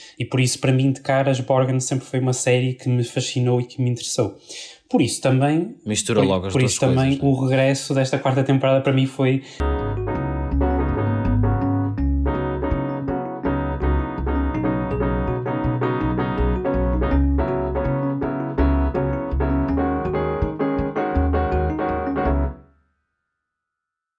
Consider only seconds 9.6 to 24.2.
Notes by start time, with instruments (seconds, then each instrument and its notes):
Already playing: upright bass C#2, grand piano C#3 F#3 B3 D#4
9.60 tine electric piano G#4
9.79 upright bass G#1
9.97 tine electric piano F#4
10.07 grand piano C#3 F#3 B3 D#4
10.15 upright bass C#2, tine electric piano E4
10.52 upright bass C#2, tine electric piano C#4
10.61 grand piano C#3 F#3 B3 F#4
10.70 tine electric piano C#4
10.78 grand piano C#3 F#3 B3 D#4
10.89 upright bass G#1
10.97 grand piano C#3 F#3 B3 D#4
11.07 tine electric piano A#3
11.25 upright bass G#1, tine electric piano B3
11.43 grand piano C#3 F#3 B3 F#4
11.61 upright bass G#1, tine electric piano C#4
11.97 upright bass C#2, tine electric piano C#4
12.25 grand piano C#3 F#3 B3 D#4
12.34 upright bass C#2, tine electric piano F#4
12.62 grand piano C#3 F#3 B3 D#4
12.71 upright bass C#3, tine electric piano E4
12.89 tine electric piano C#4
13.08 grand piano C#3 F#3 B3 F#4, upright bass C#3
13.25 tine electric piano E4
13.44 upright bass C#2, grand piano C#3 F#3 B3 D#4, tine electric piano C#4
13.81 upright bass C#2, grand piano C#3 F#3 B3 D#4, tine electric piano F#4
13.99 tine electric piano E4
14.18 upright bass C#2
14.26 grand piano C#3 F#3 B3 D#4
14.35 tine electric piano C#4
14.54 upright bass B1, tine electric piano D#4
14.63 grand piano C#3 F#3 B3 D#4
14.91 upright bass B1, tine electric piano G#4
15.00 grand piano C#3 F#3 B3 D#4
15.27 upright bass B2, tine electric piano F#4
15.46 grand piano C#3 F#3 B3 D#4, tine electric piano D#4
15.64 upright bass B2
15.81 grand piano C#3 F#3 B3 D#4, tine electric piano F#4
16.01 upright bass B1, tine electric piano D#4
16.18 grand piano C#3 F#3 B3 D#4
16.38 upright bass B1, tine electric piano G#4
16.56 tine electric piano F#4
16.65 grand piano C#3 F#3 B3 C#4
16.74 upright bass B1
16.93 tine electric piano D#4
17.01 grand piano C#3 F#3 B3 D#4
17.11 upright bass C#2, tine electric piano C#4
17.38 grand piano C#3 F#3 B3 E4
17.48 upright bass C#2, tine electric piano F#4
17.75 grand piano C#3 F#3 B3 C#4
17.84 upright bass C#3, tine electric piano E4
18.03 tine electric piano C#4
18.21 grand piano C#3 F#3 B3 E4, upright bass C#3
18.40 tine electric piano E4
18.58 upright bass C#2, grand piano C#3 F#3 B3 E4, tine electric piano C#4
18.94 upright bass C#2, grand piano C#3 F#3 B3 C#4, tine electric piano F#4
19.14 tine electric piano E4
19.31 upright bass C#2
19.40 grand piano C#3 F#3 B3 E4
19.50 tine electric piano C#4
19.68 upright bass D#2, tine electric piano C#4
19.77 grand piano D#3 G#3 C#4 F#4
20.05 upright bass D#2, tine electric piano F#4
20.13 grand piano D#3 G#3 C#4 G#4
20.42 upright bass D#3, tine electric piano D#4
20.59 grand piano D#3 G#3 C#4 G#4, tine electric piano C#4
20.78 upright bass D#3
20.96 grand piano D#3 G#3 C#4 F#4, tine electric piano D#4
21.15 upright bass D#2, tine electric piano C#4
21.33 grand piano D#3 G#3 C#4 F#4
21.52 upright bass D#2, tine electric piano F#4
21.70 tine electric piano D#4
21.78 grand piano D#3 G#3 C#4 F#4
21.88 upright bass D#2
22.06 tine electric piano C#4
22.15 grand piano D#3 G#3 C#4 F#4
22.25 upright bass C#2, grand piano C#3 F#3 B3 E4, tine electric piano C#4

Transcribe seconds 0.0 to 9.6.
E por isso, para mim, de caras, Borgen sempre foi uma série que me fascinou e que me interessou. Por isso também. Mistura por, logo as Por isso também coisas, o regresso desta quarta temporada para mim foi